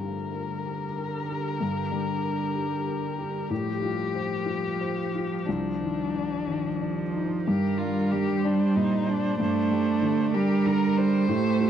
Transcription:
0.00 1.58 G2 soft
0.00 3.52 D3 soft
0.00 5.43 G3 soft
0.00 3.47 G4 soft
0.00 0.52 G4 soft
0.00 3.47 A#4 soft
0.00 3.52 A#4 soft
0.32 0.84 A#4 soft
0.66 1.17 G4 soft
0.97 1.48 A#4 soft
1.30 1.80 G4 soft
1.60 3.46 G2 soft
1.92 2.42 G3 soft
2.23 2.74 A#4 soft
2.55 3.06 G4 soft
2.87 3.37 A#4 soft
3.19 3.50 G4 soft
3.50 5.43 A2 soft
3.50 6.48 F3 medium
3.50 5.47 F4 soft
3.50 5.48 G4 medium
3.50 5.46 C5 soft
3.82 4.34 F4 soft
4.15 4.67 C5 soft
4.46 5.00 F4 soft
4.81 5.34 C5 soft
5.15 5.48 F4 soft
5.46 7.44 C2 soft
5.46 7.47 D#3 soft
5.46 7.43 G3 soft
5.46 7.27 D4 soft
5.46 7.46 D5 soft
5.82 6.35 D#3 soft
6.15 6.68 D5 soft
6.47 7.01 D#3 soft
6.47 7.49 F3 medium
6.81 7.34 D5 soft
7.15 7.48 D#4 soft
7.46 9.36 G2 medium
7.46 11.70 G3 soft
7.46 9.39 G3 medium
7.46 7.80 G4 soft
7.46 8.40 A#4 soft
7.46 11.26 D5 soft
7.46 11.25 A#5 soft
7.78 8.32 D4 soft
7.78 8.13 F4 soft
8.12 8.64 G3 soft
8.12 8.47 G4 medium
8.44 8.95 D4 soft
8.44 8.78 D4 soft
8.44 10.31 C5 medium
8.76 9.27 A#2 soft
8.76 9.11 D#4 medium
9.08 9.59 D4 soft
9.08 9.40 D4 medium
9.39 11.26 G2 medium
9.39 10.37 A3 medium
9.39 10.36 D4 medium
9.71 10.22 G3 soft
10.02 10.53 D3 medium
10.34 11.31 G3 loud
10.34 10.85 D4 soft
10.34 10.68 G4 medium
10.34 11.27 A#4 medium
10.66 11.17 D3 soft
10.66 10.99 A#4 medium
10.98 11.30 D4 soft
10.98 11.70 C5 medium
11.28 11.70 A2 medium
11.28 11.70 A3 loud
11.28 11.70 F4 soft
11.28 11.70 G4 medium
11.61 11.70 F4 soft

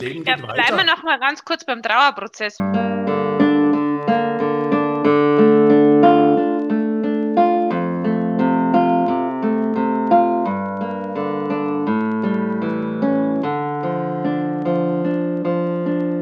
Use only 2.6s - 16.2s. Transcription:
2.60 3.70 G2 medium
2.74 3.73 A#3 medium
3.07 3.72 D3 medium
3.40 3.94 D4 medium
3.73 4.39 D3 medium
4.08 5.04 A#3 medium
4.40 5.03 D3 medium
4.72 5.04 D4 medium
5.04 6.33 D3 medium
5.38 6.37 A3 medium
5.70 6.36 D4 medium
6.03 6.57 F4 medium
6.37 7.02 D4 medium
6.69 7.70 A3 medium
7.03 7.70 D4 medium
7.37 7.70 F4 medium
7.70 9.02 F2 medium
8.04 9.06 A3 soft
8.39 9.07 C3 soft
8.74 9.27 F4 medium
9.08 9.74 C3 medium
9.42 10.44 A3 medium
9.76 10.44 C3 soft
10.11 10.44 F4 medium
10.45 11.82 G2 medium
10.81 11.86 A#3 soft
11.15 11.86 D3 soft
11.50 11.85 D4 medium
11.87 13.37 A2 soft
12.23 13.40 G3 soft
12.62 13.40 E3 soft
13.02 13.41 C#4 medium
13.43 15.00 D3 medium
13.83 14.64 F3 soft
14.24 14.88 D4 soft
14.65 15.43 F3 soft
15.04 15.85 D4 soft
15.45 16.21 F3 soft
15.86 16.21 D4 soft

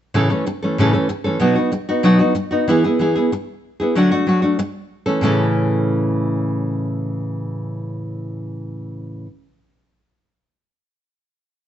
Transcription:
0.14 0.30 A2 medium
0.14 0.30 C#3 medium
0.14 0.30 E3 medium
0.14 0.30 A3 medium
0.14 0.29 C#4 medium
0.14 0.28 A4 medium
0.30 0.46 E3 soft
0.30 0.46 A3 medium
0.30 0.46 C#4 medium
0.30 0.45 A4 soft
0.46 muted nylon-string guitar stroke medium
0.63 0.79 E3 soft
0.63 0.78 A3 medium
0.63 0.78 C#4 medium
0.63 0.77 A4 medium
0.78 0.93 A2 medium
0.78 0.94 C#3 medium
0.78 0.94 E3 medium
0.78 0.93 A3 medium
0.78 0.93 C#4 medium
0.78 0.92 A4 loud
0.93 1.08 E3 medium
0.93 1.08 A3 soft
0.93 1.09 C#4 medium
0.93 1.09 A4 medium
1.09 muted nylon-string guitar stroke medium
1.24 1.40 E3 soft
1.24 1.40 A3 soft
1.24 1.41 C#4 medium
1.24 1.40 A4 medium
1.40 1.56 B2 medium
1.40 1.56 F#3 medium
1.40 1.56 B3 medium
1.40 1.56 D#4 medium
1.40 1.54 F#4 medium
1.55 1.71 B3 soft
1.55 1.72 D#4 soft
1.55 1.72 F#4 medium
1.72 muted nylon-string guitar stroke medium
1.89 2.03 B3 soft
1.89 2.04 D#4 soft
1.89 2.04 F#4 medium
2.03 2.19 B2 medium
2.03 2.19 F#3 medium
2.03 2.20 B3 medium
2.03 2.19 D#4 medium
2.03 2.18 F#4 medium
2.19 2.34 B3 soft
2.19 2.34 D#4 medium
2.19 2.35 F#4 medium
2.35 muted nylon-string guitar stroke medium
2.51 2.67 B3 soft
2.51 2.68 D#4 medium
2.51 2.67 F#4 medium
2.68 2.83 E3 medium
2.68 2.84 B3 medium
2.68 2.84 E4 medium
2.68 2.83 G#4 medium
2.84 3.00 B3 soft
2.84 3.00 E4 medium
2.84 3.00 G#4 medium
2.99 3.15 E3 medium
2.99 3.16 B3 medium
2.99 3.15 E4 medium
2.99 3.14 G#4 medium
3.15 3.31 B3 soft
3.15 3.32 E4 medium
3.15 3.31 G#4 medium
3.32 muted nylon-string guitar stroke medium
3.80 3.96 B3 soft
3.80 3.96 E4 medium
3.80 3.95 G#4 medium
3.95 4.11 D3 medium
3.95 4.11 F#3 medium
3.95 4.11 A3 medium
3.95 4.12 D4 medium
3.95 4.10 F#4 medium
4.11 4.26 A3 soft
4.11 4.27 D4 soft
4.11 4.27 F#4 medium
4.27 4.42 F#3 medium
4.27 4.43 A3 medium
4.27 4.42 D4 medium
4.27 4.41 F#4 medium
4.42 4.58 A3 soft
4.42 4.59 D4 soft
4.42 4.58 F#4 medium
4.59 muted nylon-string guitar stroke medium
5.06 5.22 E3 soft
5.06 5.22 A3 soft
5.06 5.22 C#4 medium
5.06 5.22 A4 medium
5.21 9.25 A2 medium
5.21 9.26 C#3 medium
5.21 9.26 E3 medium
5.21 9.27 A3 medium
5.21 9.27 C#4 medium
5.21 9.27 A4 medium

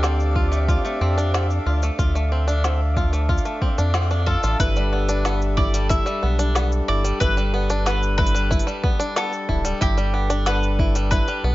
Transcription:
0.00 0.78 D2 loud
0.00 1.46 C4 medium
0.00 0.18 C4 medium
0.00 11.54 D4 medium
0.00 1.46 G4 medium
0.00 11.54 A4 medium
0.00 1.46 D5 medium
0.00 4.60 D5 medium
0.00 5.79 E5 medium
0.00 4.60 F5 medium
0.00 4.60 D6 medium
0.00 snare medium
0.00 shaker medium
0.20 shaker soft
0.36 0.50 F4 medium
0.36 kick medium
0.52 0.66 A3 medium
0.52 shaker medium
0.68 0.83 F4 medium
0.68 kick loud
0.68 shaker medium
0.85 0.99 A3 medium
0.85 shaker soft
1.00 1.59 F2 medium
1.00 1.16 C4 medium
1.18 1.32 D4 medium
1.18 shaker medium
1.34 1.49 C4 medium
1.34 snare medium
1.34 shaker medium
1.51 shaker soft
1.66 1.90 D2 medium
1.66 1.81 F4 medium
1.83 1.97 A3 medium
1.83 shaker medium
1.99 3.39 D2 loud
1.99 2.13 F4 medium
1.99 kick loud
1.99 shaker medium
2.15 2.30 A3 medium
2.15 shaker soft
2.32 2.46 C4 medium
2.47 2.62 D4 medium
2.47 shaker medium
2.64 2.79 C4 medium
2.64 snare medium
2.64 shaker medium
2.96 3.11 F4 medium
2.96 kick loud
2.96 shaker soft
3.13 3.27 A3 medium
3.13 shaker medium
3.29 3.44 F4 medium
3.29 kick loud
3.38 shaker soft
3.45 3.60 A3 medium
3.45 shaker soft
3.61 3.76 C4 medium
3.61 kick medium
3.78 4.36 F2 medium
3.78 3.93 D4 medium
3.78 shaker medium
3.94 4.10 C4 medium
3.94 snare loud
3.94 shaker soft
4.11 4.25 D4 medium
4.11 shaker soft
4.26 4.42 F4 medium
4.26 4.59 A4 medium
4.26 kick medium
4.43 4.55 A1 medium
4.43 4.58 F4 medium
4.43 shaker medium
4.59 5.99 G1 loud
4.59 11.54 G3 medium
4.59 4.74 E4 medium
4.59 5.53 B4 loud
4.59 kick loud
4.59 open hi-hat soft
4.59 shaker medium
4.76 4.91 G3 medium
4.76 shaker soft
4.93 5.07 B3 medium
5.09 5.23 D4 medium
5.09 open hi-hat medium
5.09 shaker medium
5.25 5.40 B3 medium
5.25 snare loud
5.25 open hi-hat soft
5.25 shaker medium
5.42 shaker soft
5.57 5.72 E4 medium
5.57 5.89 D5 loud
5.57 kick loud
5.74 5.89 G3 medium
5.74 open hi-hat medium
5.74 shaker medium
5.89 6.05 E4 medium
5.89 6.88 E5 loud
5.89 kick loud
5.89 open hi-hat soft
5.89 shaker medium
6.06 6.21 G3 medium
6.06 shaker soft
6.23 6.81 B1 medium
6.23 6.37 B3 medium
6.39 6.54 D4 medium
6.39 open hi-hat medium
6.39 shaker medium
6.55 6.71 B3 medium
6.55 snare loud
6.55 open hi-hat soft
6.55 shaker medium
6.72 shaker soft
6.88 7.12 G1 medium
6.88 7.03 E4 medium
6.88 7.20 D5 medium
7.04 7.19 G3 medium
7.04 open hi-hat medium
7.04 shaker medium
7.20 8.60 G1 medium
7.20 7.35 E4 medium
7.20 7.85 B4 loud
7.20 kick loud
7.20 open hi-hat soft
7.20 shaker medium
7.37 7.52 G3 medium
7.37 shaker soft
7.54 7.68 B3 medium
7.70 7.84 D4 medium
7.70 open hi-hat medium
7.70 shaker medium
7.86 8.01 B3 medium
7.86 8.16 B4 medium
7.86 snare loud
7.86 open hi-hat soft
7.86 shaker medium
8.03 shaker soft
8.18 8.33 E4 medium
8.18 9.19 B4 loud
8.18 kick loud
8.27 open hi-hat medium
8.35 8.49 G3 medium
8.35 shaker medium
8.51 8.65 E4 medium
8.51 kick loud
8.51 shaker medium
8.59 open hi-hat soft
8.67 8.82 G3 medium
8.67 shaker soft
8.84 8.98 B3 medium
8.84 kick loud
8.99 9.14 D4 medium
8.99 open hi-hat medium
9.16 9.32 B3 medium
9.16 9.81 A4 loud
9.16 snare loud
9.16 open hi-hat soft
9.16 shaker medium
9.33 shaker soft
9.49 9.73 D1 medium
9.49 9.63 E4 medium
9.49 kick medium
9.65 9.79 G3 medium
9.65 open hi-hat medium
9.65 shaker medium
9.81 11.21 G1 loud
9.81 9.96 E4 medium
9.81 10.43 G4 loud
9.81 kick loud
9.81 open hi-hat soft
9.81 shaker medium
9.97 10.12 G3 medium
9.97 shaker soft
10.14 10.28 B3 medium
10.30 10.45 D4 loud
10.30 open hi-hat medium
10.30 shaker medium
10.46 10.62 B3 medium
10.46 11.10 B4 medium
10.46 snare loud
10.46 open hi-hat soft
10.46 shaker medium
10.63 shaker soft
10.79 10.94 E4 medium
10.79 kick loud
10.95 11.10 G3 medium
10.95 open hi-hat medium
10.95 shaker medium
11.11 11.27 E4 medium
11.11 11.54 B4 loud
11.11 kick loud
11.11 open hi-hat soft
11.11 shaker medium
11.28 11.43 G3 medium
11.28 shaker soft
11.43 11.54 B1 medium
11.43 11.54 B3 medium

